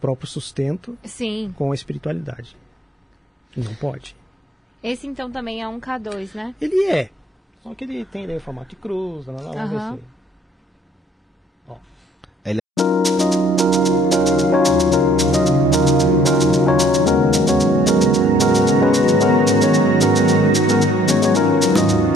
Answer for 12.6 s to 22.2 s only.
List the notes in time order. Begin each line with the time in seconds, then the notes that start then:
12.77 D#2 C#3 F#3 C#4 D#4 F4 A#4, shaker
13.05 shaker
13.18 F#3 C#4 D#4 F4 D#5, shaker
13.32 shaker
13.57 F#3 C#4 D#4 F4 A#4, shaker
13.73 shaker
13.85 shaker
14.11 F#3 C#4 D#4 F4 A#4, shaker
14.26 shaker
14.39 shaker
14.52 F#3 C#4 D#4 F4 C#5
14.65 shaker
14.80 shaker
14.91 F#3 C#4 D#4 F4 A#4, shaker
15.19 shaker
15.32 F#3 C#4 D#4 F4 D#5, shaker
15.46 shaker
15.72 F#3 C#4 D#4 F4 A#4, shaker
15.87 shaker
16.00 shaker
16.25 F#3 C#4 D#4 F4 A#4, shaker
16.41 shaker
16.53 shaker
16.66 F#3 C#4 D#4 F4 C#5
16.80 shaker
16.94 shaker
17.05 G#2 D#3 G#3 B3 C#4 F#4 A#4 A#5, shaker
17.33 shaker
17.47 G#3 B3 C#4 F#4 C#5, shaker
17.60 shaker
17.86 G#3 B3 C#4 F#4 A#4, shaker
18.01 shaker
18.14 shaker
18.40 G#3 B3 C#4 F#4 A#4, shaker
18.55 shaker
18.67 shaker
18.81 G#3 B3 C#4 F#4 B4
18.94 shaker
19.08 shaker
19.20 G#3 B3 C#4 F#4 A#4, shaker
19.47 shaker
19.61 G#3 B3 C#4 F#4 C#5, shaker
19.74 shaker
20.00 G#3 B3 C#4 F#4 A#4, shaker
20.16 shaker
20.28 shaker
20.55 shaker
20.68 G#3 B3 C#4 F#4 A#4, shaker
20.82 shaker
21.08 G#3 B3 C#4 F#4 C#5, shaker
21.22 G#3 B3 C#4 F#4 C#5, shaker
21.34 D#2 C#3 F#3 C#4 D#4 F4 A#4, shaker
21.62 shaker
21.75 F#3 C#4 D#4 F4 D#5, high bongo, shaker
21.89 shaker